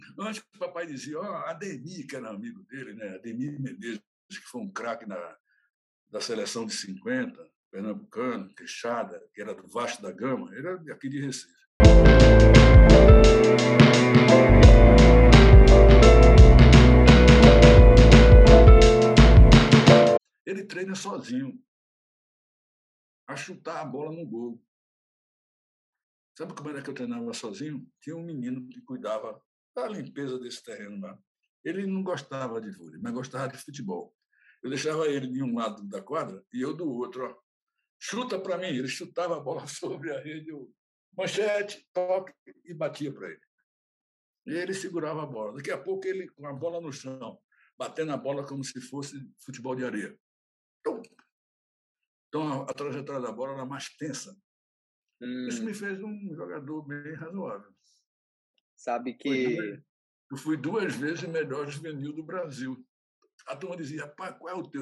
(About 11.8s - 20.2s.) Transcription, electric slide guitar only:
11.80 11.99 C5 medium
12.05 12.50 C5 medium
12.54 13.03 C5 loud
13.08 13.54 A4 medium
14.63 15.27 B4 loud
15.33 15.97 G4 loud
16.02 16.51 A4 loud
17.08 17.57 B4 medium
17.62 18.08 B4 medium
18.12 18.61 B4 medium
18.68 19.13 A4 loud

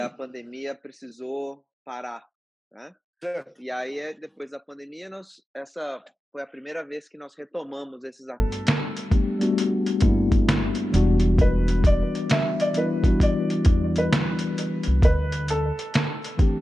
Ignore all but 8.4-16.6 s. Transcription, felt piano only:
8.40 10.45 A4 medium
11.41 11.82 B4 medium
11.87 12.27 D5 medium
12.32 12.57 E5 medium
12.61 12.75 D5 medium
12.78 13.18 B4 medium
13.23 13.92 D5 medium
13.98 15.00 B4 medium
15.05 15.45 B4 medium
15.50 16.61 A4 medium

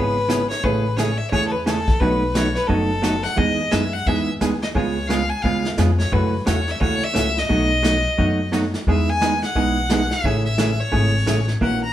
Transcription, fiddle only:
0.00 0.49 B4 loud
0.50 0.65 C#5 medium
0.64 0.98 B4 medium
0.96 1.19 C#5 medium
1.17 1.30 E5 medium
1.31 1.46 C#5 loud
1.48 1.53 A4 medium
1.52 1.65 B4 medium
1.66 2.02 A4 medium
2.00 2.32 B4 medium
2.32 2.36 B4 medium
2.32 2.57 C#5 medium
2.56 2.69 B4 medium
2.67 3.25 A4 loud
3.23 3.39 F#5 medium
3.37 3.73 D#5 loud
3.72 3.95 E5 medium
3.93 4.08 F#5 loud
4.07 4.28 E5 medium
4.62 4.68 D#5 medium
4.75 5.09 C#5 medium
5.08 5.31 F5 medium
5.29 5.43 G#5 medium
5.42 5.64 F5 medium
5.99 6.14 C#5 medium
6.13 6.46 B4 medium
6.47 6.72 C#5 medium
6.71 6.81 E5 loud
6.82 7.05 C#5 loud
7.04 7.40 E5 loud
7.38 8.53 D#5 loud
8.89 9.11 E5 medium
9.10 9.43 G#5 loud
9.44 10.14 F#5 loud
10.13 10.45 E5 loud
10.45 10.82 E5 medium
10.80 11.49 C#5 loud
11.62 11.82 F#5 medium
11.83 11.93 A#5 loud

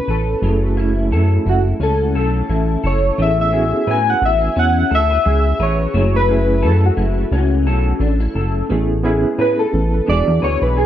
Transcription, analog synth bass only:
0.08 0.36 A1 medium
0.42 1.12 F#1 medium
1.11 1.39 F#2 medium
1.46 1.73 F#1 loud
1.80 2.17 C#2 medium
2.15 2.43 B1 medium
2.50 2.77 A1 medium
2.84 3.12 F#1 medium
3.18 3.74 A1 loud
3.87 4.15 A2 medium
4.22 4.50 A1 medium
4.57 4.84 E2 loud
4.91 5.19 D2 medium
5.26 5.53 C#2 loud
5.60 5.87 A1 medium
5.94 6.64 F#1 loud
6.63 6.91 F#2 loud
6.97 7.25 F#1 medium
7.32 7.67 C#2 medium
7.66 7.94 B1 loud
8.00 8.28 A1 medium
8.35 8.63 F#1 medium
8.70 9.26 A1 loud
9.39 9.66 A2 loud
9.73 10.01 A1 loud
10.08 10.23 E1 loud
10.27 10.40 E2 loud
10.43 10.58 D2 loud
10.62 10.85 B1 medium

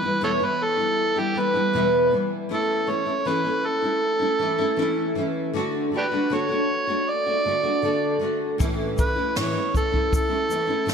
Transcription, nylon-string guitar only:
0.02 0.21 E3 soft
0.02 0.21 G3 soft
0.02 0.22 B3 soft
0.02 0.22 E4 soft
0.21 0.41 E2 medium
0.21 0.41 B2 medium
0.21 0.41 E3 medium
0.21 0.41 G3 medium
0.21 0.40 B3 medium
0.21 0.39 E4 medium
0.40 0.79 E3 soft
0.40 0.78 G3 soft
0.40 0.78 B3 soft
0.40 0.76 E4 soft
0.77 1.18 E3 soft
0.77 1.17 G3 soft
0.77 1.16 B3 soft
0.77 1.15 E4 soft
1.16 1.34 E3 soft
1.16 1.35 G3 soft
1.16 1.36 B3 soft
1.16 1.36 E4 soft
1.35 1.55 E3 medium
1.35 1.55 G3 medium
1.35 1.54 B3 medium
1.35 1.53 E4 medium
1.54 1.73 E3 soft
1.54 1.74 G3 soft
1.54 1.74 B3 medium
1.54 1.74 E4 medium
1.73 2.12 E2 medium
1.73 2.12 B2 medium
1.73 2.10 E3 medium
1.73 2.11 G3 medium
1.73 2.12 B3 medium
1.73 2.13 E4 medium
2.11 2.48 E3 medium
2.11 2.50 G3 medium
2.11 2.50 B3 soft
2.11 2.50 E4 medium
2.49 2.86 E3 medium
2.49 2.88 A3 medium
2.49 2.88 C#4 medium
2.49 2.89 E4 medium
2.87 3.07 E3 medium
2.87 3.08 A3 medium
2.87 3.07 C#4 medium
2.87 3.05 E4 medium
3.06 3.25 A3 soft
3.06 3.26 C#4 soft
3.06 3.26 E4 soft
3.25 3.45 E3 medium
3.25 3.46 A3 medium
3.25 3.45 C#4 medium
3.25 3.43 E4 medium
3.44 3.84 A3 soft
3.44 3.83 C#4 soft
3.44 3.81 E4 soft
3.82 4.22 A3 soft
3.82 4.20 C#4 soft
3.82 4.18 E4 soft
4.19 4.39 A3 soft
4.19 4.41 C#4 soft
4.19 4.40 E4 soft
4.39 4.59 E3 medium
4.39 4.60 A3 medium
4.39 4.59 C#4 medium
4.39 4.57 E4 medium
4.58 4.76 A3 soft
4.58 4.77 C#4 medium
4.58 4.78 E4 medium
4.76 5.14 E3 medium
4.76 5.15 A3 medium
4.76 5.16 C#4 medium
4.76 5.17 E4 medium
5.15 5.53 E3 medium
5.15 5.53 A3 medium
5.15 5.55 C#4 medium
5.15 5.56 E4 medium
5.53 5.91 D3 medium
5.53 5.92 A3 medium
5.53 5.93 D4 medium
5.53 5.94 F#4 medium
5.92 6.12 D3 medium
5.92 6.12 A3 medium
5.92 6.12 D4 medium
5.92 6.10 F#4 medium
6.12 6.30 A3 soft
6.12 6.30 D4 soft
6.12 6.31 F#4 soft
6.30 6.50 D3 medium
6.30 6.50 A3 medium
6.30 6.49 D4 medium
6.30 6.48 F#4 medium
6.49 6.89 A3 soft
6.49 6.88 D4 soft
6.49 6.86 F#4 soft
6.87 7.28 A3 soft
6.87 7.27 D4 soft
6.87 7.25 F#4 soft
7.26 7.45 A3 soft
7.26 7.46 D4 soft
7.26 7.46 F#4 soft
7.45 7.64 D3 soft
7.45 7.65 A3 medium
7.45 7.64 D4 medium
7.45 7.62 F#4 medium
7.63 7.82 A3 soft
7.63 7.83 D4 soft
7.63 7.83 F#4 soft
7.82 8.18 D3 medium
7.82 8.19 A3 medium
7.82 8.20 D4 medium
7.82 8.22 F#4 medium
8.19 8.59 D3 medium
8.19 8.58 A3 medium
8.19 8.60 D4 medium
8.19 8.60 F#4 medium
8.58 8.97 A2 medium
8.58 8.95 E3 medium
8.58 8.96 A3 medium
8.58 8.97 C#4 medium
8.58 8.98 E4 medium
8.96 9.16 E3 medium
8.96 9.17 A3 medium
8.96 9.16 C#4 medium
8.96 9.15 E4 medium
9.16 9.35 A3 soft
9.16 9.36 C#4 soft
9.16 9.35 E4 soft
9.35 9.55 A2 medium
9.35 9.55 E3 medium
9.35 9.55 A3 medium
9.35 9.55 C#4 medium
9.35 9.53 E4 medium
9.54 9.94 A3 soft
9.54 9.92 C#4 soft
9.54 9.91 E4 soft
9.92 10.32 A3 soft
9.92 10.30 C#4 soft
9.92 10.28 E4 medium
10.29 10.49 A3 soft
10.29 10.50 C#4 soft
10.29 10.49 E4 soft
10.49 10.68 E3 soft
10.49 10.69 A3 medium
10.49 10.68 C#4 medium
10.49 10.66 E4 medium
10.67 10.86 A3 soft
10.67 10.87 C#4 soft
10.67 10.87 E4 medium
10.86 10.93 A2 medium
10.86 10.93 E3 medium
10.86 10.93 A3 medium
10.86 10.93 C#4 medium
10.86 10.93 E4 medium

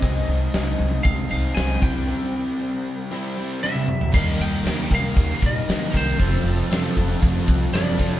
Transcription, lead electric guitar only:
0.00 1.03 D#5 medium
1.03 1.28 F5 loud
1.31 1.58 F5 medium
1.55 1.82 G#5 loud
1.83 3.58 G5 medium
3.63 4.10 E5 loud
4.14 4.21 F5 loud
4.41 4.93 G5 loud
4.95 5.45 F5 loud
5.46 5.97 D#5 medium
5.97 7.45 C5 medium
7.74 8.19 D5 loud

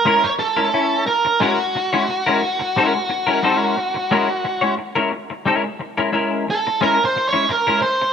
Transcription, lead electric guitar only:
0.00 0.25 A#4 loud
0.24 0.29 C#5 medium
0.39 1.03 A4 loud
1.07 1.41 A#4 medium
1.40 4.74 F#4 medium
6.51 6.81 A4 medium
6.82 7.05 A#4 medium
7.05 7.28 C5 loud
7.28 7.50 C#5 medium
7.49 7.82 A#4 medium
7.82 8.12 C5 medium

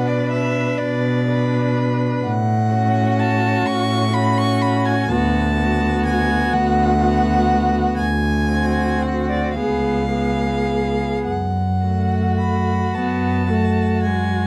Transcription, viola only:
0.00 1.25 D4 soft
1.29 2.23 D4 soft
2.74 4.11 C#4 soft
4.13 5.08 C#4 soft
5.10 5.57 B3 soft
5.60 6.99 B3 soft
7.01 7.97 B3 soft
8.50 9.55 C4 soft
9.58 10.11 B3 soft
10.13 11.26 B3 soft
11.85 12.82 A3 soft
12.96 13.51 B3 soft
13.50 14.07 A3 soft
14.05 14.46 G#3 soft

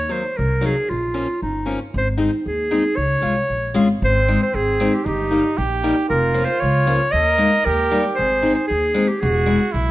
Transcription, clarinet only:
0.00 0.13 C#5 medium
0.11 0.39 C5 medium
0.37 0.67 A#4 medium
0.66 0.91 G#4 medium
0.90 1.41 F4 medium
1.42 1.78 D#4 medium
1.98 2.09 C5 medium
2.47 2.98 G#4 medium
2.97 3.76 C#5 loud
4.05 4.40 C5 loud
4.43 4.57 C5 medium
4.55 4.96 G#4 medium
4.95 5.07 G4 medium
5.08 5.55 G4 medium
6.10 6.47 A#4 loud
6.45 6.61 C5 medium
6.60 7.13 C#5 medium
7.12 7.67 D#5 loud
7.65 8.05 A#4 medium
8.15 8.53 C5 medium
8.55 8.67 C5 medium
8.68 9.10 G#4 medium
9.08 9.23 G4 medium
9.21 9.73 G#4 medium

